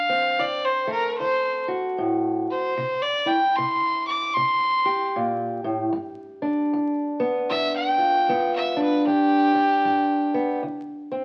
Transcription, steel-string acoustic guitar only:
0.00 0.33 D2 medium
0.09 2.73 C4 medium
0.39 1.12 D2 medium
0.87 2.73 A3 medium
1.20 1.92 D2 medium
1.68 2.74 F#4 medium
1.98 2.45 A2 medium
2.77 3.50 C3 medium
3.26 5.89 E4 medium
3.58 4.29 C3 medium
4.37 5.08 C3 medium
4.85 7.98 G4 medium
5.16 5.62 A#2 medium
5.64 5.92 A2 medium
5.93 6.65 G2 medium
6.42 8.76 D4 medium
6.73 7.44 G2 medium
7.20 8.28 B3 medium
7.51 8.22 G2 medium
7.98 9.03 F4 medium
8.29 9.00 G2 medium
8.29 9.03 B3 medium
8.77 9.55 D4 medium
9.07 9.79 G2 medium
9.55 10.60 D4 medium
9.85 10.57 G2 medium
10.34 10.60 B3 medium
10.63 11.24 D2 medium
11.12 11.24 C4 medium

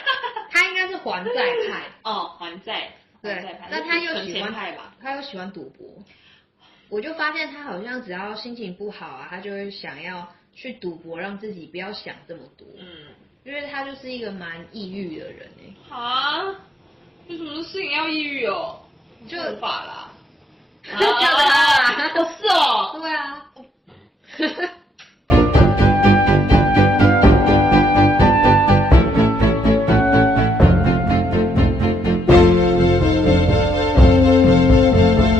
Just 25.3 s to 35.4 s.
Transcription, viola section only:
25.32 25.40 D4 medium
25.56 25.64 D4 medium
25.79 25.87 D4 medium
26.04 26.12 D4 medium
26.26 26.34 D4 medium
26.51 26.59 D4 medium
26.75 26.83 D4 medium
26.99 27.07 D4 medium
27.23 27.31 D4 medium
27.48 27.56 D4 medium
27.72 27.80 D4 medium
27.96 28.04 D4 medium
28.19 28.27 D4 medium
28.43 28.51 D4 medium
28.68 28.76 D4 soft
28.91 28.99 C#4 medium
29.15 29.23 C#4 medium
29.40 29.48 C#4 medium
29.64 29.72 C#4 soft
29.88 29.96 C#4 soft
30.12 30.20 C#4 soft
30.36 30.44 C#4 soft
30.60 30.68 C4 soft
30.85 30.93 C4 soft
31.10 31.18 C4 soft
31.33 31.41 C4 soft
31.57 31.65 C4 soft
31.81 31.89 C4 soft
32.06 32.14 C4 soft
32.29 32.52 A4 medium
32.54 32.76 A4 soft
32.78 33.01 A4 soft
33.02 33.25 A4 soft
33.26 33.49 A4 soft
33.50 33.73 A4 soft
33.74 33.97 A4 soft
33.99 34.21 A4 soft
34.22 34.45 A4 soft
34.46 34.69 A4 soft
34.70 34.92 A4 soft
34.93 35.16 A4 soft
35.17 35.39 A4 soft

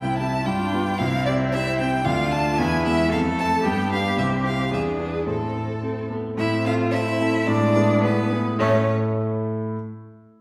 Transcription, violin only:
0.00 0.18 G5 loud
0.18 0.47 A5 loud
0.45 1.00 G5 loud
0.98 1.25 F5 loud
1.25 1.33 D5 loud
1.52 1.78 E5 loud
1.79 2.07 G5 loud
2.05 2.33 F5 loud
2.32 2.60 A5 loud
2.58 2.85 G#5 loud
2.85 3.11 E5 loud
3.12 3.20 F5 loud
3.38 3.67 A5 loud
3.65 3.92 G5 loud
3.92 4.18 F5 loud
4.18 4.26 E5 loud
4.46 4.72 F5 loud
4.74 4.82 E5 loud
5.01 5.27 B4 medium
5.27 6.09 A4 medium
6.38 6.64 E5 loud
6.66 6.74 F5 loud
6.91 7.48 E5 loud
7.47 8.02 D5 loud
8.03 8.59 B4 loud
8.59 8.91 C#5 loud

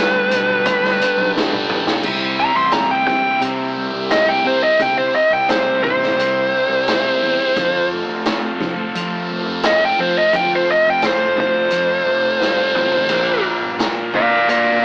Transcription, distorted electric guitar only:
0.00 0.28 G2 medium
0.00 0.29 D3 medium
0.00 0.29 G3 loud
0.30 1.33 D3 medium
0.30 1.32 G3 medium
0.34 1.32 G2 medium
1.34 2.01 G2 medium
1.34 2.02 D3 medium
1.38 2.03 G3 medium
2.02 3.76 C3 medium
2.37 3.74 G3 medium
2.72 3.42 C4 medium
3.07 4.80 E3 medium
3.42 4.44 C4 medium
3.76 5.12 G3 medium
4.11 5.84 E4 medium
4.45 5.47 C4 medium
4.79 6.52 C3 medium
5.13 6.52 G3 medium
5.48 6.17 C4 medium
5.83 7.56 E3 medium
6.18 7.22 C4 medium
6.53 7.57 G3 medium
6.88 7.57 E4 medium
7.23 8.25 C4 medium
7.58 8.61 F3 medium
7.92 9.30 A3 medium
8.26 8.95 C4 medium
8.62 10.33 F3 medium
8.96 9.97 C4 medium
9.31 10.66 A3 medium
9.64 12.40 F4 medium
9.98 11.02 C4 medium
10.33 11.36 F3 medium
10.67 12.05 A3 medium
11.03 11.70 C4 medium
11.36 13.44 F3 medium
11.71 12.74 C4 medium
12.06 13.10 A3 medium
12.40 14.85 F4 medium
12.75 13.10 C4 medium
13.10 14.84 A#2 medium
13.44 14.84 F3 medium
13.80 14.49 A#3 medium
14.14 14.85 D3 medium
14.50 14.85 A#3 medium

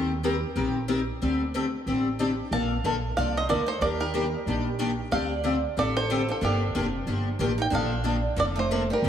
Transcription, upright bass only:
0.00 0.42 D#2 medium
0.55 1.08 A#1 medium
1.22 1.74 D2 medium
1.86 2.38 A1 medium
2.51 2.77 A#1 medium
2.84 3.12 A#1 medium
3.17 3.45 C2 medium
3.50 3.77 D2 medium
3.81 4.33 D#2 medium
4.46 4.98 A#1 medium
5.12 5.64 D2 medium
5.77 6.29 A1 medium
6.41 6.68 G1 medium
6.75 7.02 F1 medium
7.06 7.34 G1 medium
7.39 7.67 A1 medium
7.72 8.24 A#1 medium
8.36 8.89 F1 medium
9.02 9.08 G1 medium

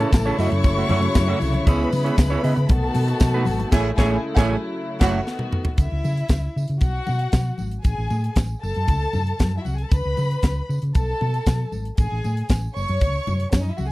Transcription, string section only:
0.00 2.67 C#3 medium
0.00 0.38 E3 medium
0.00 1.64 A3 medium
0.00 2.67 E4 medium
0.39 1.66 F#3 medium
1.66 2.68 G#3 medium
1.66 2.68 B3 medium
2.69 3.71 D#3 medium
2.69 5.24 A3 medium
2.69 3.71 B3 medium
2.69 3.71 F#4 loud
3.71 4.48 C#3 medium
3.71 4.48 G#3 medium
3.71 5.25 E4 medium
4.49 5.26 C#3 medium
4.49 5.26 F#3 medium
5.26 5.78 D#3 medium
5.26 5.78 A3 medium
5.26 5.78 B3 medium
5.26 5.78 F#4 medium

